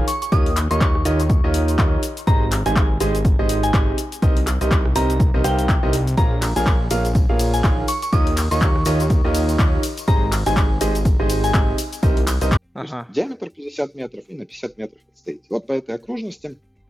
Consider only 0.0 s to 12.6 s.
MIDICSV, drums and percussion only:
0, 0, Header, 1, 2, 480
1, 0, Start_track
1, 0, Tempo, 487805
1, 316, Time_signature, 4, 2, 24, 8
1, 12373, End_track
2, 0, Start_track
2, 0, Title_t, "Drums"
2, 76, Note_on_c, 9, 46, 109
2, 81, Note_on_c, 9, 69, 83
2, 174, Note_off_c, 9, 46, 0
2, 179, Note_off_c, 9, 69, 0
2, 216, Note_on_c, 9, 42, 71
2, 221, Note_on_c, 9, 69, 47
2, 315, Note_off_c, 9, 42, 0
2, 315, Note_on_c, 9, 36, 122
2, 316, Note_on_c, 9, 42, 52
2, 320, Note_off_c, 9, 69, 0
2, 321, Note_on_c, 9, 69, 32
2, 414, Note_off_c, 9, 36, 0
2, 414, Note_off_c, 9, 42, 0
2, 419, Note_off_c, 9, 69, 0
2, 456, Note_on_c, 9, 46, 65
2, 554, Note_off_c, 9, 46, 0
2, 556, Note_on_c, 9, 46, 110
2, 560, Note_on_c, 9, 39, 69
2, 561, Note_on_c, 9, 69, 75
2, 654, Note_off_c, 9, 46, 0
2, 658, Note_off_c, 9, 39, 0
2, 659, Note_off_c, 9, 69, 0
2, 696, Note_on_c, 9, 42, 69
2, 701, Note_on_c, 9, 69, 43
2, 794, Note_off_c, 9, 42, 0
2, 795, Note_on_c, 9, 36, 126
2, 796, Note_on_c, 9, 42, 54
2, 799, Note_off_c, 9, 69, 0
2, 800, Note_on_c, 9, 39, 127
2, 801, Note_on_c, 9, 69, 33
2, 894, Note_off_c, 9, 36, 0
2, 895, Note_off_c, 9, 42, 0
2, 898, Note_off_c, 9, 39, 0
2, 900, Note_off_c, 9, 69, 0
2, 936, Note_on_c, 9, 37, 62
2, 1035, Note_off_c, 9, 37, 0
2, 1036, Note_on_c, 9, 46, 111
2, 1041, Note_on_c, 9, 69, 77
2, 1135, Note_off_c, 9, 46, 0
2, 1140, Note_off_c, 9, 69, 0
2, 1176, Note_on_c, 9, 42, 67
2, 1181, Note_on_c, 9, 69, 41
2, 1275, Note_off_c, 9, 42, 0
2, 1275, Note_on_c, 9, 36, 127
2, 1277, Note_on_c, 9, 42, 56
2, 1280, Note_off_c, 9, 69, 0
2, 1281, Note_on_c, 9, 69, 35
2, 1374, Note_off_c, 9, 36, 0
2, 1375, Note_off_c, 9, 42, 0
2, 1380, Note_off_c, 9, 69, 0
2, 1516, Note_on_c, 9, 46, 108
2, 1521, Note_on_c, 9, 69, 76
2, 1614, Note_off_c, 9, 46, 0
2, 1619, Note_off_c, 9, 69, 0
2, 1655, Note_on_c, 9, 42, 67
2, 1660, Note_on_c, 9, 69, 43
2, 1754, Note_off_c, 9, 42, 0
2, 1755, Note_on_c, 9, 36, 127
2, 1756, Note_on_c, 9, 42, 56
2, 1759, Note_off_c, 9, 69, 0
2, 1759, Note_on_c, 9, 39, 127
2, 1761, Note_on_c, 9, 69, 34
2, 1854, Note_off_c, 9, 36, 0
2, 1854, Note_off_c, 9, 42, 0
2, 1858, Note_off_c, 9, 39, 0
2, 1859, Note_off_c, 9, 69, 0
2, 1996, Note_on_c, 9, 46, 114
2, 2001, Note_on_c, 9, 69, 79
2, 2094, Note_off_c, 9, 46, 0
2, 2099, Note_off_c, 9, 69, 0
2, 2136, Note_on_c, 9, 42, 69
2, 2141, Note_on_c, 9, 69, 44
2, 2234, Note_off_c, 9, 42, 0
2, 2235, Note_on_c, 9, 36, 126
2, 2236, Note_on_c, 9, 42, 52
2, 2239, Note_off_c, 9, 69, 0
2, 2241, Note_on_c, 9, 69, 33
2, 2334, Note_off_c, 9, 36, 0
2, 2334, Note_off_c, 9, 42, 0
2, 2339, Note_off_c, 9, 69, 0
2, 2476, Note_on_c, 9, 37, 64
2, 2476, Note_on_c, 9, 46, 110
2, 2479, Note_on_c, 9, 39, 64
2, 2481, Note_on_c, 9, 69, 75
2, 2574, Note_off_c, 9, 37, 0
2, 2574, Note_off_c, 9, 46, 0
2, 2578, Note_off_c, 9, 39, 0
2, 2579, Note_off_c, 9, 69, 0
2, 2616, Note_on_c, 9, 42, 65
2, 2621, Note_on_c, 9, 69, 42
2, 2714, Note_off_c, 9, 42, 0
2, 2715, Note_on_c, 9, 36, 124
2, 2716, Note_on_c, 9, 42, 54
2, 2719, Note_off_c, 9, 69, 0
2, 2720, Note_on_c, 9, 39, 126
2, 2721, Note_on_c, 9, 69, 32
2, 2814, Note_off_c, 9, 36, 0
2, 2815, Note_off_c, 9, 42, 0
2, 2818, Note_off_c, 9, 39, 0
2, 2820, Note_off_c, 9, 69, 0
2, 2956, Note_on_c, 9, 46, 109
2, 2961, Note_on_c, 9, 69, 75
2, 3055, Note_off_c, 9, 46, 0
2, 3060, Note_off_c, 9, 69, 0
2, 3097, Note_on_c, 9, 42, 62
2, 3102, Note_on_c, 9, 69, 44
2, 3195, Note_off_c, 9, 42, 0
2, 3196, Note_on_c, 9, 36, 127
2, 3197, Note_on_c, 9, 42, 55
2, 3200, Note_off_c, 9, 69, 0
2, 3202, Note_on_c, 9, 69, 34
2, 3294, Note_off_c, 9, 36, 0
2, 3295, Note_off_c, 9, 42, 0
2, 3300, Note_off_c, 9, 69, 0
2, 3436, Note_on_c, 9, 46, 107
2, 3441, Note_on_c, 9, 69, 71
2, 3535, Note_off_c, 9, 46, 0
2, 3540, Note_off_c, 9, 69, 0
2, 3576, Note_on_c, 9, 42, 66
2, 3581, Note_on_c, 9, 69, 43
2, 3674, Note_off_c, 9, 42, 0
2, 3676, Note_on_c, 9, 36, 127
2, 3676, Note_on_c, 9, 37, 86
2, 3676, Note_on_c, 9, 42, 54
2, 3679, Note_off_c, 9, 69, 0
2, 3680, Note_on_c, 9, 39, 127
2, 3681, Note_on_c, 9, 69, 34
2, 3774, Note_off_c, 9, 36, 0
2, 3775, Note_off_c, 9, 37, 0
2, 3775, Note_off_c, 9, 42, 0
2, 3779, Note_off_c, 9, 39, 0
2, 3780, Note_off_c, 9, 69, 0
2, 3917, Note_on_c, 9, 46, 120
2, 3921, Note_on_c, 9, 69, 79
2, 4015, Note_off_c, 9, 46, 0
2, 4020, Note_off_c, 9, 69, 0
2, 4056, Note_on_c, 9, 42, 68
2, 4061, Note_on_c, 9, 69, 44
2, 4155, Note_off_c, 9, 42, 0
2, 4156, Note_on_c, 9, 36, 125
2, 4156, Note_on_c, 9, 42, 51
2, 4160, Note_off_c, 9, 69, 0
2, 4161, Note_on_c, 9, 69, 34
2, 4254, Note_off_c, 9, 36, 0
2, 4255, Note_off_c, 9, 42, 0
2, 4260, Note_off_c, 9, 69, 0
2, 4296, Note_on_c, 9, 46, 64
2, 4395, Note_off_c, 9, 46, 0
2, 4397, Note_on_c, 9, 37, 67
2, 4397, Note_on_c, 9, 46, 107
2, 4400, Note_on_c, 9, 39, 62
2, 4401, Note_on_c, 9, 69, 79
2, 4495, Note_off_c, 9, 37, 0
2, 4495, Note_off_c, 9, 46, 0
2, 4499, Note_off_c, 9, 39, 0
2, 4500, Note_off_c, 9, 69, 0
2, 4537, Note_on_c, 9, 42, 64
2, 4542, Note_on_c, 9, 69, 46
2, 4635, Note_off_c, 9, 42, 0
2, 4636, Note_on_c, 9, 36, 122
2, 4637, Note_on_c, 9, 42, 53
2, 4640, Note_off_c, 9, 69, 0
2, 4641, Note_on_c, 9, 39, 119
2, 4642, Note_on_c, 9, 69, 35
2, 4734, Note_off_c, 9, 36, 0
2, 4735, Note_off_c, 9, 42, 0
2, 4739, Note_off_c, 9, 39, 0
2, 4740, Note_off_c, 9, 69, 0
2, 4777, Note_on_c, 9, 37, 65
2, 4875, Note_off_c, 9, 37, 0
2, 4877, Note_on_c, 9, 46, 113
2, 4882, Note_on_c, 9, 69, 79
2, 4975, Note_off_c, 9, 46, 0
2, 4980, Note_off_c, 9, 69, 0
2, 5017, Note_on_c, 9, 42, 63
2, 5022, Note_on_c, 9, 69, 44
2, 5116, Note_off_c, 9, 42, 0
2, 5116, Note_on_c, 9, 36, 123
2, 5117, Note_on_c, 9, 42, 52
2, 5120, Note_off_c, 9, 69, 0
2, 5122, Note_on_c, 9, 69, 35
2, 5214, Note_off_c, 9, 36, 0
2, 5215, Note_off_c, 9, 42, 0
2, 5220, Note_off_c, 9, 69, 0
2, 5357, Note_on_c, 9, 46, 108
2, 5362, Note_on_c, 9, 69, 78
2, 5455, Note_off_c, 9, 46, 0
2, 5460, Note_off_c, 9, 69, 0
2, 5497, Note_on_c, 9, 42, 62
2, 5502, Note_on_c, 9, 69, 44
2, 5595, Note_off_c, 9, 42, 0
2, 5596, Note_on_c, 9, 36, 127
2, 5597, Note_on_c, 9, 42, 52
2, 5600, Note_off_c, 9, 69, 0
2, 5600, Note_on_c, 9, 39, 122
2, 5602, Note_on_c, 9, 69, 35
2, 5694, Note_off_c, 9, 36, 0
2, 5695, Note_off_c, 9, 42, 0
2, 5699, Note_off_c, 9, 39, 0
2, 5700, Note_off_c, 9, 69, 0
2, 5837, Note_on_c, 9, 46, 115
2, 5842, Note_on_c, 9, 69, 77
2, 5935, Note_off_c, 9, 46, 0
2, 5940, Note_off_c, 9, 69, 0
2, 5977, Note_on_c, 9, 42, 64
2, 5982, Note_on_c, 9, 69, 44
2, 6075, Note_off_c, 9, 42, 0
2, 6076, Note_on_c, 9, 36, 121
2, 6076, Note_on_c, 9, 42, 51
2, 6076, Note_on_c, 9, 54, 38
2, 6080, Note_off_c, 9, 69, 0
2, 6081, Note_on_c, 9, 69, 34
2, 6174, Note_off_c, 9, 36, 0
2, 6174, Note_off_c, 9, 54, 0
2, 6175, Note_off_c, 9, 42, 0
2, 6180, Note_off_c, 9, 69, 0
2, 6316, Note_on_c, 9, 37, 67
2, 6316, Note_on_c, 9, 46, 106
2, 6316, Note_on_c, 9, 51, 82
2, 6317, Note_on_c, 9, 54, 89
2, 6320, Note_on_c, 9, 39, 60
2, 6321, Note_on_c, 9, 69, 80
2, 6414, Note_off_c, 9, 37, 0
2, 6414, Note_off_c, 9, 46, 0
2, 6414, Note_off_c, 9, 51, 0
2, 6415, Note_off_c, 9, 54, 0
2, 6418, Note_off_c, 9, 39, 0
2, 6419, Note_off_c, 9, 69, 0
2, 6454, Note_on_c, 9, 54, 54
2, 6456, Note_on_c, 9, 42, 66
2, 6461, Note_on_c, 9, 69, 48
2, 6553, Note_off_c, 9, 54, 0
2, 6555, Note_off_c, 9, 42, 0
2, 6555, Note_on_c, 9, 54, 36
2, 6556, Note_on_c, 9, 36, 118
2, 6556, Note_on_c, 9, 42, 53
2, 6560, Note_off_c, 9, 69, 0
2, 6560, Note_on_c, 9, 39, 120
2, 6561, Note_on_c, 9, 69, 35
2, 6653, Note_off_c, 9, 54, 0
2, 6654, Note_off_c, 9, 36, 0
2, 6654, Note_off_c, 9, 42, 0
2, 6658, Note_off_c, 9, 39, 0
2, 6659, Note_off_c, 9, 69, 0
2, 6792, Note_on_c, 9, 54, 88
2, 6796, Note_on_c, 9, 46, 108
2, 6796, Note_on_c, 9, 51, 83
2, 6801, Note_on_c, 9, 69, 80
2, 6890, Note_off_c, 9, 54, 0
2, 6894, Note_off_c, 9, 46, 0
2, 6894, Note_off_c, 9, 51, 0
2, 6899, Note_off_c, 9, 69, 0
2, 6935, Note_on_c, 9, 54, 49
2, 6936, Note_on_c, 9, 42, 61
2, 6941, Note_on_c, 9, 69, 45
2, 7033, Note_off_c, 9, 54, 0
2, 7033, Note_on_c, 9, 54, 46
2, 7034, Note_off_c, 9, 42, 0
2, 7035, Note_on_c, 9, 36, 121
2, 7036, Note_on_c, 9, 42, 54
2, 7039, Note_off_c, 9, 69, 0
2, 7041, Note_on_c, 9, 69, 35
2, 7132, Note_off_c, 9, 54, 0
2, 7134, Note_off_c, 9, 36, 0
2, 7134, Note_off_c, 9, 42, 0
2, 7139, Note_off_c, 9, 69, 0
2, 7276, Note_on_c, 9, 46, 108
2, 7276, Note_on_c, 9, 51, 81
2, 7276, Note_on_c, 9, 54, 84
2, 7281, Note_on_c, 9, 69, 81
2, 7374, Note_off_c, 9, 46, 0
2, 7374, Note_off_c, 9, 51, 0
2, 7374, Note_off_c, 9, 54, 0
2, 7379, Note_off_c, 9, 69, 0
2, 7414, Note_on_c, 9, 54, 57
2, 7416, Note_on_c, 9, 42, 62
2, 7421, Note_on_c, 9, 69, 46
2, 7512, Note_off_c, 9, 54, 0
2, 7514, Note_off_c, 9, 42, 0
2, 7515, Note_on_c, 9, 36, 127
2, 7516, Note_on_c, 9, 37, 88
2, 7516, Note_on_c, 9, 42, 53
2, 7519, Note_off_c, 9, 69, 0
2, 7519, Note_on_c, 9, 39, 117
2, 7521, Note_on_c, 9, 69, 34
2, 7525, Note_on_c, 9, 54, 37
2, 7614, Note_off_c, 9, 36, 0
2, 7614, Note_off_c, 9, 37, 0
2, 7614, Note_off_c, 9, 42, 0
2, 7618, Note_off_c, 9, 39, 0
2, 7619, Note_off_c, 9, 69, 0
2, 7623, Note_off_c, 9, 54, 0
2, 7751, Note_on_c, 9, 54, 87
2, 7756, Note_on_c, 9, 46, 111
2, 7756, Note_on_c, 9, 51, 89
2, 7761, Note_on_c, 9, 69, 81
2, 7850, Note_off_c, 9, 54, 0
2, 7854, Note_off_c, 9, 46, 0
2, 7854, Note_off_c, 9, 51, 0
2, 7859, Note_off_c, 9, 69, 0
2, 7896, Note_on_c, 9, 42, 66
2, 7901, Note_on_c, 9, 54, 53
2, 7901, Note_on_c, 9, 69, 48
2, 7994, Note_off_c, 9, 42, 0
2, 7994, Note_off_c, 9, 54, 0
2, 7994, Note_on_c, 9, 54, 37
2, 7996, Note_on_c, 9, 36, 115
2, 7996, Note_on_c, 9, 42, 51
2, 7999, Note_off_c, 9, 69, 0
2, 8001, Note_on_c, 9, 69, 36
2, 8092, Note_off_c, 9, 54, 0
2, 8094, Note_off_c, 9, 36, 0
2, 8094, Note_off_c, 9, 42, 0
2, 8099, Note_off_c, 9, 69, 0
2, 8136, Note_on_c, 9, 46, 59
2, 8233, Note_on_c, 9, 54, 81
2, 8235, Note_off_c, 9, 46, 0
2, 8236, Note_on_c, 9, 46, 108
2, 8236, Note_on_c, 9, 51, 86
2, 8240, Note_on_c, 9, 39, 59
2, 8241, Note_on_c, 9, 69, 81
2, 8332, Note_off_c, 9, 54, 0
2, 8335, Note_off_c, 9, 46, 0
2, 8335, Note_off_c, 9, 51, 0
2, 8339, Note_off_c, 9, 39, 0
2, 8340, Note_off_c, 9, 69, 0
2, 8376, Note_on_c, 9, 42, 67
2, 8377, Note_on_c, 9, 54, 52
2, 8381, Note_on_c, 9, 69, 47
2, 8464, Note_off_c, 9, 54, 0
2, 8464, Note_on_c, 9, 54, 39
2, 8475, Note_off_c, 9, 42, 0
2, 8476, Note_on_c, 9, 36, 114
2, 8476, Note_on_c, 9, 42, 53
2, 8480, Note_off_c, 9, 69, 0
2, 8480, Note_on_c, 9, 39, 118
2, 8481, Note_on_c, 9, 69, 36
2, 8562, Note_off_c, 9, 54, 0
2, 8574, Note_off_c, 9, 36, 0
2, 8575, Note_off_c, 9, 42, 0
2, 8579, Note_off_c, 9, 39, 0
2, 8580, Note_off_c, 9, 69, 0
2, 8616, Note_on_c, 9, 37, 61
2, 8709, Note_on_c, 9, 54, 90
2, 8715, Note_off_c, 9, 37, 0
2, 8716, Note_on_c, 9, 46, 107
2, 8716, Note_on_c, 9, 51, 85
2, 8721, Note_on_c, 9, 69, 81
2, 8808, Note_off_c, 9, 54, 0
2, 8814, Note_off_c, 9, 46, 0
2, 8814, Note_off_c, 9, 51, 0
2, 8819, Note_off_c, 9, 69, 0
2, 8856, Note_on_c, 9, 42, 64
2, 8859, Note_on_c, 9, 54, 50
2, 8861, Note_on_c, 9, 69, 46
2, 8954, Note_off_c, 9, 42, 0
2, 8954, Note_off_c, 9, 54, 0
2, 8954, Note_on_c, 9, 54, 37
2, 8956, Note_on_c, 9, 36, 113
2, 8956, Note_on_c, 9, 42, 55
2, 8959, Note_off_c, 9, 69, 0
2, 8961, Note_on_c, 9, 69, 37
2, 9052, Note_off_c, 9, 54, 0
2, 9054, Note_off_c, 9, 36, 0
2, 9054, Note_off_c, 9, 42, 0
2, 9059, Note_off_c, 9, 69, 0
2, 9195, Note_on_c, 9, 54, 95
2, 9196, Note_on_c, 9, 46, 98
2, 9196, Note_on_c, 9, 51, 82
2, 9201, Note_on_c, 9, 69, 81
2, 9294, Note_off_c, 9, 46, 0
2, 9294, Note_off_c, 9, 51, 0
2, 9294, Note_off_c, 9, 54, 0
2, 9299, Note_off_c, 9, 69, 0
2, 9333, Note_on_c, 9, 54, 50
2, 9336, Note_on_c, 9, 42, 65
2, 9341, Note_on_c, 9, 69, 47
2, 9432, Note_off_c, 9, 54, 0
2, 9435, Note_off_c, 9, 42, 0
2, 9436, Note_on_c, 9, 36, 127
2, 9436, Note_on_c, 9, 42, 56
2, 9440, Note_off_c, 9, 69, 0
2, 9440, Note_on_c, 9, 39, 119
2, 9440, Note_on_c, 9, 54, 40
2, 9441, Note_on_c, 9, 69, 37
2, 9534, Note_off_c, 9, 36, 0
2, 9534, Note_off_c, 9, 42, 0
2, 9538, Note_off_c, 9, 39, 0
2, 9539, Note_off_c, 9, 54, 0
2, 9539, Note_off_c, 9, 69, 0
2, 9676, Note_on_c, 9, 46, 105
2, 9676, Note_on_c, 9, 51, 86
2, 9678, Note_on_c, 9, 54, 100
2, 9680, Note_on_c, 9, 69, 87
2, 9774, Note_off_c, 9, 46, 0
2, 9774, Note_off_c, 9, 51, 0
2, 9776, Note_off_c, 9, 54, 0
2, 9779, Note_off_c, 9, 69, 0
2, 9812, Note_on_c, 9, 54, 54
2, 9816, Note_on_c, 9, 42, 68
2, 9821, Note_on_c, 9, 69, 48
2, 9910, Note_off_c, 9, 54, 0
2, 9913, Note_on_c, 9, 54, 34
2, 9914, Note_off_c, 9, 42, 0
2, 9916, Note_on_c, 9, 36, 114
2, 9916, Note_on_c, 9, 42, 57
2, 9919, Note_off_c, 9, 69, 0
2, 9921, Note_on_c, 9, 69, 36
2, 10011, Note_off_c, 9, 54, 0
2, 10014, Note_off_c, 9, 36, 0
2, 10014, Note_off_c, 9, 42, 0
2, 10019, Note_off_c, 9, 69, 0
2, 10156, Note_on_c, 9, 37, 61
2, 10156, Note_on_c, 9, 46, 104
2, 10156, Note_on_c, 9, 51, 87
2, 10159, Note_on_c, 9, 54, 85
2, 10160, Note_on_c, 9, 39, 63
2, 10161, Note_on_c, 9, 69, 83
2, 10254, Note_off_c, 9, 37, 0
2, 10254, Note_off_c, 9, 46, 0
2, 10254, Note_off_c, 9, 51, 0
2, 10258, Note_off_c, 9, 39, 0
2, 10258, Note_off_c, 9, 54, 0
2, 10259, Note_off_c, 9, 69, 0
2, 10291, Note_on_c, 9, 54, 53
2, 10296, Note_on_c, 9, 42, 72
2, 10301, Note_on_c, 9, 69, 50
2, 10389, Note_off_c, 9, 54, 0
2, 10394, Note_off_c, 9, 42, 0
2, 10396, Note_on_c, 9, 36, 112
2, 10396, Note_on_c, 9, 42, 58
2, 10398, Note_on_c, 9, 54, 38
2, 10399, Note_off_c, 9, 69, 0
2, 10400, Note_on_c, 9, 39, 118
2, 10401, Note_on_c, 9, 69, 36
2, 10494, Note_off_c, 9, 36, 0
2, 10494, Note_off_c, 9, 42, 0
2, 10496, Note_off_c, 9, 54, 0
2, 10498, Note_off_c, 9, 39, 0
2, 10499, Note_off_c, 9, 69, 0
2, 10635, Note_on_c, 9, 46, 100
2, 10635, Note_on_c, 9, 51, 81
2, 10638, Note_on_c, 9, 54, 93
2, 10640, Note_on_c, 9, 69, 83
2, 10734, Note_off_c, 9, 46, 0
2, 10734, Note_off_c, 9, 51, 0
2, 10737, Note_off_c, 9, 54, 0
2, 10739, Note_off_c, 9, 69, 0
2, 10775, Note_on_c, 9, 42, 67
2, 10780, Note_on_c, 9, 54, 53
2, 10781, Note_on_c, 9, 69, 48
2, 10874, Note_off_c, 9, 42, 0
2, 10876, Note_on_c, 9, 36, 113
2, 10876, Note_on_c, 9, 42, 57
2, 10879, Note_off_c, 9, 54, 0
2, 10879, Note_off_c, 9, 69, 0
2, 10881, Note_on_c, 9, 69, 36
2, 10883, Note_on_c, 9, 54, 38
2, 10974, Note_off_c, 9, 36, 0
2, 10974, Note_off_c, 9, 42, 0
2, 10979, Note_off_c, 9, 69, 0
2, 10981, Note_off_c, 9, 54, 0
2, 11113, Note_on_c, 9, 54, 85
2, 11115, Note_on_c, 9, 46, 97
2, 11115, Note_on_c, 9, 51, 77
2, 11120, Note_on_c, 9, 69, 82
2, 11211, Note_off_c, 9, 54, 0
2, 11214, Note_off_c, 9, 46, 0
2, 11214, Note_off_c, 9, 51, 0
2, 11219, Note_off_c, 9, 69, 0
2, 11255, Note_on_c, 9, 42, 70
2, 11257, Note_on_c, 9, 54, 48
2, 11260, Note_on_c, 9, 69, 49
2, 11354, Note_off_c, 9, 42, 0
2, 11355, Note_off_c, 9, 54, 0
2, 11355, Note_on_c, 9, 37, 81
2, 11355, Note_on_c, 9, 42, 58
2, 11356, Note_on_c, 9, 36, 125
2, 11359, Note_off_c, 9, 69, 0
2, 11359, Note_on_c, 9, 39, 125
2, 11360, Note_on_c, 9, 69, 38
2, 11454, Note_off_c, 9, 36, 0
2, 11454, Note_off_c, 9, 37, 0
2, 11454, Note_off_c, 9, 42, 0
2, 11457, Note_off_c, 9, 39, 0
2, 11458, Note_off_c, 9, 69, 0
2, 11595, Note_on_c, 9, 46, 103
2, 11595, Note_on_c, 9, 51, 81
2, 11596, Note_on_c, 9, 54, 102
2, 11600, Note_on_c, 9, 69, 86
2, 11693, Note_off_c, 9, 46, 0
2, 11693, Note_off_c, 9, 51, 0
2, 11695, Note_off_c, 9, 54, 0
2, 11698, Note_off_c, 9, 69, 0
2, 11734, Note_on_c, 9, 54, 49
2, 11735, Note_on_c, 9, 42, 70
2, 11740, Note_on_c, 9, 69, 50
2, 11833, Note_off_c, 9, 42, 0
2, 11833, Note_off_c, 9, 54, 0
2, 11835, Note_on_c, 9, 36, 117
2, 11835, Note_on_c, 9, 42, 59
2, 11836, Note_on_c, 9, 54, 37
2, 11839, Note_off_c, 9, 69, 0
2, 11840, Note_on_c, 9, 69, 36
2, 11934, Note_off_c, 9, 36, 0
2, 11934, Note_off_c, 9, 42, 0
2, 11934, Note_off_c, 9, 54, 0
2, 11939, Note_off_c, 9, 69, 0
2, 11975, Note_on_c, 9, 46, 60
2, 12073, Note_off_c, 9, 46, 0
2, 12075, Note_on_c, 9, 37, 61
2, 12075, Note_on_c, 9, 46, 108
2, 12075, Note_on_c, 9, 51, 80
2, 12079, Note_on_c, 9, 39, 64
2, 12080, Note_on_c, 9, 54, 95
2, 12080, Note_on_c, 9, 69, 85
2, 12173, Note_off_c, 9, 37, 0
2, 12173, Note_off_c, 9, 46, 0
2, 12173, Note_off_c, 9, 51, 0
2, 12177, Note_off_c, 9, 39, 0
2, 12178, Note_off_c, 9, 69, 0
2, 12179, Note_off_c, 9, 54, 0
2, 12215, Note_on_c, 9, 42, 71
2, 12219, Note_on_c, 9, 54, 52
2, 12220, Note_on_c, 9, 69, 49
2, 12314, Note_off_c, 9, 42, 0
2, 12315, Note_on_c, 9, 36, 113
2, 12315, Note_on_c, 9, 42, 60
2, 12317, Note_off_c, 9, 54, 0
2, 12319, Note_off_c, 9, 69, 0
2, 12319, Note_on_c, 9, 39, 124
2, 12320, Note_on_c, 9, 69, 37
2, 12321, Note_on_c, 9, 54, 35
2, 12373, Note_off_c, 9, 36, 0
2, 12373, Note_off_c, 9, 39, 0
2, 12373, Note_off_c, 9, 42, 0
2, 12373, Note_off_c, 9, 54, 0
2, 12373, Note_off_c, 9, 69, 0
2, 12373, End_track
0, 0, End_of_file